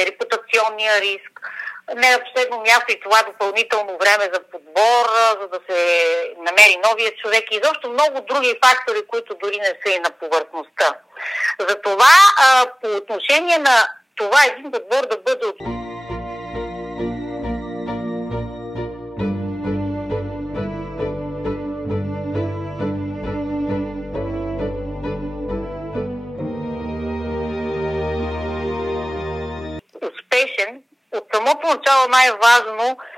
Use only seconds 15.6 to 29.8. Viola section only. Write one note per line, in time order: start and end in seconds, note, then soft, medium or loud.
15.65 15.73 F4 medium
16.09 16.17 F4 soft
16.54 16.62 F4 medium
16.98 17.06 F4 soft
17.43 17.51 F4 medium
17.88 17.96 F4 medium
18.32 18.40 F4 medium
18.77 18.85 F4 medium
19.21 19.29 A4 medium
19.66 19.74 A4 medium
20.11 20.19 A4 medium
20.55 20.63 A4 medium
21.00 21.08 A4 medium
21.45 21.53 A4 medium
21.90 21.98 A4 medium
22.35 22.43 A4 medium
22.81 22.89 A4 medium
23.26 23.34 A4 medium
23.69 23.77 A4 medium
24.15 24.23 A4 soft
24.60 24.68 A4 soft
25.06 25.14 A4 soft
25.50 25.58 A4 soft
25.95 26.03 A4 soft
26.40 29.80 G4 medium